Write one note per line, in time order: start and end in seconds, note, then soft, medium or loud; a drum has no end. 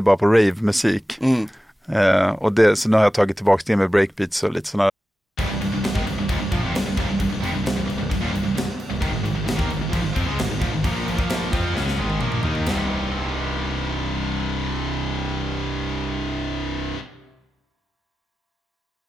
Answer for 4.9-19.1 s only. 5.38 5.49 C1 medium
5.38 5.49 C2 loud
5.38 5.49 G2 loud
5.38 kick loud
5.38 crash medium
5.51 5.61 C1 medium
5.51 5.60 C2 medium
5.51 5.61 G2 medium
5.61 5.72 C1 medium
5.61 5.71 C2 medium
5.61 5.72 G2 medium
5.61 crash medium
5.72 5.83 C1 medium
5.72 5.82 C2 medium
5.72 5.83 G2 medium
5.84 5.94 C1 medium
5.84 5.95 C2 medium
5.84 5.95 G2 medium
5.84 snare loud
5.84 crash medium
5.95 6.06 G#1 loud
5.95 6.06 G#2 medium
5.95 6.07 D#3 loud
5.95 kick loud
6.07 6.17 C1 medium
6.07 6.17 C2 medium
6.07 6.18 G2 medium
6.07 crash medium
6.18 6.28 C1 medium
6.18 6.29 C2 medium
6.18 6.30 G2 medium
6.29 6.39 D#1 loud
6.29 6.40 D#2 medium
6.29 6.41 A#2 loud
6.29 kick loud
6.29 crash medium
6.40 6.51 C1 medium
6.40 6.52 C2 medium
6.40 6.52 G2 medium
6.52 6.63 A#1 loud
6.52 6.63 A#2 medium
6.52 6.63 F3 loud
6.52 kick loud
6.52 crash medium
6.63 6.73 F1 loud
6.63 6.74 F2 loud
6.63 6.74 C3 loud
6.74 6.84 C1 medium
6.74 6.86 C2 medium
6.74 6.87 G2 medium
6.74 snare loud
6.74 crash medium
6.85 6.96 C1 medium
6.85 6.98 C2 medium
6.85 6.98 G2 medium
6.97 7.08 D#1 loud
6.97 7.08 D#2 medium
6.97 7.09 A#2 loud
6.97 kick loud
6.97 crash medium
7.08 7.19 C1 medium
7.08 7.21 C2 medium
7.08 7.21 G2 medium
7.20 7.31 C1 medium
7.20 7.31 C2 medium
7.20 7.32 G2 medium
7.20 kick medium
7.20 crash medium
7.31 7.42 C1 medium
7.31 7.43 C2 medium
7.31 7.43 G2 medium
7.43 7.53 F1 medium
7.43 7.54 F2 medium
7.43 7.54 C3 medium
7.43 crash medium
7.54 7.63 C1 medium
7.54 7.66 C2 medium
7.54 7.66 G2 medium
7.64 7.75 C1 medium
7.64 7.77 C2 medium
7.64 7.77 G2 medium
7.64 snare loud
7.64 crash medium
7.77 7.88 C1 medium
7.77 7.88 C2 medium
7.77 7.89 G2 medium
7.89 7.99 C1 medium
7.89 7.99 C2 medium
7.89 7.99 G2 medium
7.89 crash medium
8.00 8.11 C1 medium
8.00 8.10 C2 medium
8.00 8.11 G2 medium
8.11 8.22 C1 medium
8.11 8.22 C2 medium
8.11 8.23 G2 medium
8.11 kick loud
8.11 crash medium
8.23 8.33 D#1 loud
8.23 8.33 D#2 medium
8.23 8.33 A#2 medium
8.34 8.44 C1 medium
8.34 8.44 C2 medium
8.34 8.44 G2 medium
8.34 crash medium
8.45 8.56 C1 medium
8.45 8.54 C2 medium
8.45 8.54 G2 medium
8.55 8.67 C2 medium
8.55 8.67 G2 medium
8.55 snare loud
8.55 crash medium
8.80 crash medium
8.90 9.01 C1 medium
8.90 9.00 C2 medium
8.90 9.01 G2 medium
9.01 9.13 G#1 medium
9.01 9.10 G#2 loud
9.01 9.10 D#3 loud
9.01 kick loud
9.01 crash medium
9.11 9.22 G#2 medium
9.11 9.23 D#3 medium
9.16 9.25 G#1 medium
9.23 9.36 G#1 medium
9.23 9.33 G#2 medium
9.23 9.34 D#3 medium
9.23 crash medium
9.35 9.48 G#1 medium
9.35 9.45 G#2 medium
9.35 9.45 D#3 medium
9.46 9.58 G#2 medium
9.46 9.56 D#3 medium
9.46 snare loud
9.46 crash medium
9.50 9.59 G#1 medium
9.57 9.70 D#2 loud
9.57 9.68 D#3 medium
9.57 9.69 A#3 loud
9.57 kick loud
9.69 9.82 G#1 medium
9.69 9.80 G#2 medium
9.69 9.80 D#3 medium
9.69 crash medium
9.77 9.89 G#2 medium
9.81 9.93 G#1 medium
9.81 9.92 G#2 medium
9.81 9.92 D#3 medium
9.92 10.04 A#1 loud
9.92 10.03 A#2 medium
9.92 10.04 F3 loud
9.92 kick loud
9.92 crash medium
10.04 10.15 G#1 medium
10.04 10.16 G#2 medium
10.04 10.16 D#3 medium
10.15 10.27 F2 loud
10.15 10.26 F3 medium
10.15 10.27 C4 loud
10.15 kick loud
10.15 crash medium
10.27 10.38 C#2 medium
10.27 10.38 C#3 loud
10.27 10.38 G#3 loud
10.38 10.50 G#1 medium
10.38 10.47 G#2 medium
10.38 10.48 D#3 medium
10.38 snare loud
10.38 crash loud
10.48 10.61 G#1 medium
10.48 10.60 G#2 medium
10.48 10.61 D#3 medium
10.61 10.73 A#1 loud
10.61 10.72 A#2 medium
10.61 10.72 F3 loud
10.61 kick loud
10.61 crash medium
10.72 10.84 G#1 medium
10.72 10.84 G#2 medium
10.72 10.85 D#3 medium
10.84 11.06 A#1 loud
10.84 11.05 A#2 loud
10.84 11.05 F3 loud
10.84 11.07 A#3 loud
10.84 kick loud
10.84 crash medium
11.06 11.19 A#1 medium
11.06 11.17 A#2 medium
11.06 11.18 F3 medium
11.06 crash medium
11.18 11.51 A#1 medium
11.18 11.52 A#2 medium
11.18 11.50 F3 medium
11.18 11.51 A#3 loud
11.18 kick loud
11.30 snare loud
11.30 crash medium
11.51 11.74 F2 loud
11.51 11.74 F3 loud
11.51 11.75 C4 loud
11.51 11.75 F4 loud
11.51 kick loud
11.51 crash medium
11.74 11.97 C#2 loud
11.74 11.97 C#3 medium
11.74 11.97 G#3 loud
11.74 11.98 C#4 loud
11.74 snare medium
11.88 snare medium
11.98 12.20 G#1 loud
11.98 12.20 G#2 medium
11.98 12.21 D#3 medium
11.98 12.21 G#3 loud
11.98 high tom medium
12.10 high tom medium
12.21 12.43 A#1 medium
12.21 12.44 A#2 medium
12.21 12.43 F3 loud
12.21 12.43 A#3 loud
12.21 mid tom loud
12.32 mid tom medium
12.43 12.66 D#2 loud
12.43 12.66 D#3 medium
12.43 12.66 A#3 medium
12.43 12.67 D#4 loud
12.43 floor tom loud
12.55 floor tom medium
12.66 16.91 C1 medium
12.66 16.94 C2 medium
12.66 16.94 G2 loud
12.66 16.96 C3 loud
12.66 16.97 G3 loud
12.66 snare loud
12.66 ride bell medium
12.70 16.98 D#4 loud